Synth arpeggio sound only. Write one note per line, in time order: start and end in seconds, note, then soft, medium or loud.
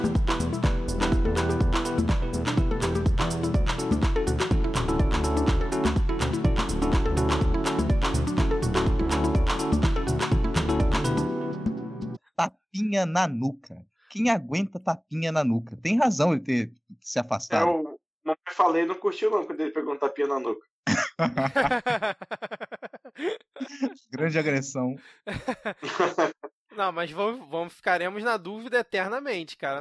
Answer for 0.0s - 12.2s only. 0.04 0.15 G4 medium
0.28 0.38 E4 loud
0.53 0.59 E4 medium
0.64 0.76 D5 medium
1.01 1.11 D4 medium
1.12 1.24 E4 medium
1.25 1.31 A4 loud
1.36 1.48 G4 medium
1.49 1.60 G4 medium
1.74 1.84 E4 loud
1.98 2.04 E4 medium
2.09 2.21 D5 medium
2.47 2.56 D4 medium
2.58 2.69 E4 medium
2.71 2.77 A4 loud
2.82 2.94 G4 medium
2.95 3.06 G4 medium
3.19 3.29 E4 loud
3.43 3.49 E4 medium
3.54 3.66 D5 medium
3.92 4.02 D4 medium
4.03 4.15 E4 medium
4.16 4.22 A4 loud
4.27 4.39 F#4 medium
4.40 4.50 F#4 medium
4.64 4.74 E4 loud
4.88 4.94 E4 medium
5.00 5.11 D5 medium
5.37 5.47 D4 medium
5.48 5.60 E4 medium
5.61 5.67 A4 loud
5.72 5.84 F#4 medium
5.85 5.96 F#4 medium
6.09 6.19 E4 loud
6.33 6.39 E4 medium
6.44 6.56 D5 medium
6.82 6.92 D4 medium
6.93 7.05 E4 medium
7.06 7.12 A4 loud
7.17 7.29 F#4 medium
7.30 7.41 F#4 medium
7.54 7.64 E4 loud
7.79 7.85 E4 medium
7.90 8.01 D5 medium
8.27 8.37 D4 medium
8.38 8.50 E4 medium
8.51 8.57 A4 loud
8.62 8.74 F#4 medium
8.75 8.86 F#4 medium
8.99 9.09 E4 loud
9.24 9.30 E4 medium
9.35 9.47 D5 medium
9.72 9.82 D4 medium
9.83 9.95 E4 medium
9.96 10.02 A4 loud
10.07 10.19 F#4 medium
10.20 10.31 F#4 medium
10.44 10.55 E4 loud
10.69 10.75 E4 medium
10.80 10.92 D5 medium
11.17 11.27 D4 medium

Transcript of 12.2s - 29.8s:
tapinha na nuca. Quem aguenta tapinha na nuca? Tem razão ele ter se afastado. o. Não falei, não curtiu não quando ele pegou um tapinha na nuca. Grande agressão. Não, mas vamos, vamos, ficaremos na dúvida eternamente, cara.